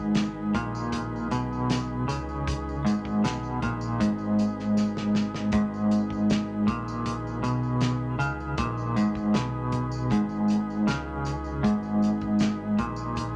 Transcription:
Already playing: fingered electric bass G#1, clean electric guitar G#2, transistor combo organ D#3 G#3 D#4 G#4 B4
0.15 snare, closed hi-hat, tambourine
0.54 fingered electric bass A#1, clean electric guitar A#2, kick, closed hi-hat
0.75 tambourine
0.92 kick, closed hi-hat, tambourine
1.16 tambourine
1.31 fingered electric bass B1, clean electric guitar B2, closed hi-hat, tambourine
1.52 tambourine
1.70 snare, closed hi-hat, tambourine
2.08 fingered electric bass C#2, clean electric guitar C#3, closed hi-hat, tambourine
2.29 tambourine
2.48 kick, closed hi-hat, tambourine
2.69 tambourine
2.85 fingered electric bass G#1, clean electric guitar G#2, closed hi-hat, tambourine
3.05 kick, tambourine
3.24 fingered electric bass B1, clean electric guitar B2, snare, closed hi-hat, tambourine
3.43 tambourine
3.62 fingered electric bass A#1, clean electric guitar A#2, kick, closed hi-hat, tambourine
3.81 tambourine
4.00 fingered electric bass G#1, clean electric guitar G#2, kick, closed hi-hat, tambourine
4.18 tambourine
4.39 closed hi-hat, tambourine
4.60 snare, tambourine
4.77 snare, tambourine
4.97 snare, tambourine
5.15 snare, tambourine
5.34 snare, tambourine
5.52 fingered electric bass G#1, clean electric guitar G#2, kick, closed hi-hat
5.74 tambourine
5.91 closed hi-hat, tambourine
6.10 kick, tambourine
6.30 snare, closed hi-hat, tambourine
6.67 fingered electric bass A#1, clean electric guitar A#2, kick, closed hi-hat
6.88 tambourine
7.06 kick, closed hi-hat, tambourine
7.27 tambourine
7.43 fingered electric bass B1, clean electric guitar B2, closed hi-hat, tambourine
7.63 tambourine
7.81 snare, closed hi-hat, tambourine
8.19 fingered electric bass C#2, clean electric guitar C#3, closed hi-hat, tambourine
8.40 tambourine
8.58 fingered electric bass A#1, clean electric guitar A#2, kick, closed hi-hat
8.77 tambourine
8.96 fingered electric bass G#1, clean electric guitar G#2, closed hi-hat, tambourine
9.15 kick, tambourine
9.34 fingered electric bass B1, clean electric guitar B2, snare, closed hi-hat, tambourine
9.72 kick, closed hi-hat
9.92 tambourine
10.10 fingered electric bass G#1, clean electric guitar G#2, kick, closed hi-hat, tambourine
10.29 tambourine
10.48 closed hi-hat, tambourine
10.70 tambourine
10.87 fingered electric bass C#2, clean electric guitar C#3, snare, closed hi-hat, tambourine
11.25 closed hi-hat, tambourine
11.44 tambourine
11.63 fingered electric bass G#1, clean electric guitar G#2, kick, closed hi-hat
11.83 tambourine
12.02 closed hi-hat, tambourine
12.21 kick, tambourine
12.39 snare, closed hi-hat, tambourine
12.79 fingered electric bass A#1, clean electric guitar A#2, kick, closed hi-hat
12.96 tambourine
13.16 kick, closed hi-hat, tambourine

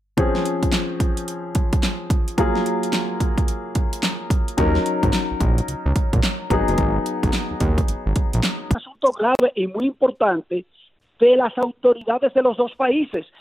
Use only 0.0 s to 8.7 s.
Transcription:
0.17 grand piano F3 C4 C#4 G#4, kick, closed hi-hat
0.35 snare
0.45 closed hi-hat
0.63 kick, closed hi-hat
0.72 snare, clap, closed hi-hat
1.00 kick, closed hi-hat
1.17 closed hi-hat
1.28 closed hi-hat
1.55 kick, closed hi-hat
1.73 kick, closed hi-hat
1.83 snare, clap, closed hi-hat
2.10 kick, closed hi-hat
2.28 closed hi-hat
2.38 grand piano F#3 A#3 F4 G#4, kick, closed hi-hat
2.55 snare
2.66 closed hi-hat
2.83 closed hi-hat
2.93 snare, clap, closed hi-hat
3.20 kick, closed hi-hat
3.38 kick, closed hi-hat
3.48 closed hi-hat
3.75 kick, closed hi-hat
3.93 closed hi-hat
4.03 snare, clap, closed hi-hat
4.30 kick, closed hi-hat
4.48 closed hi-hat
4.57 analog synth bass D#2, grand piano F#3 C#4 D#4 A#4, kick, closed hi-hat
4.75 snare
4.86 closed hi-hat
5.03 analog synth bass G#1, kick, closed hi-hat
5.13 snare, clap, closed hi-hat
5.31 analog synth bass A#1
5.41 analog synth bass A#1, kick, closed hi-hat
5.58 closed hi-hat
5.68 analog synth bass C#2, closed hi-hat
5.86 analog synth bass C#2
5.96 kick, closed hi-hat
6.13 analog synth bass A#1, kick, closed hi-hat
6.23 snare, clap, closed hi-hat
6.50 analog synth bass G#1, grand piano F#3 B3 D#4 G#4, kick, closed hi-hat
6.68 analog synth bass F#1, closed hi-hat
6.78 analog synth bass G#1, kick, closed hi-hat
7.06 closed hi-hat
7.23 analog synth bass B1, kick, closed hi-hat
7.33 snare, clap, closed hi-hat
7.51 analog synth bass D#2
7.60 analog synth bass D#2, kick, closed hi-hat
7.78 kick, closed hi-hat
7.88 analog synth bass G#1, closed hi-hat
8.06 analog synth bass G#1
8.16 kick, closed hi-hat
8.33 analog synth bass A#1, closed hi-hat
8.43 snare, clap, closed hi-hat
8.71 analog synth bass B1, kick, closed hi-hat

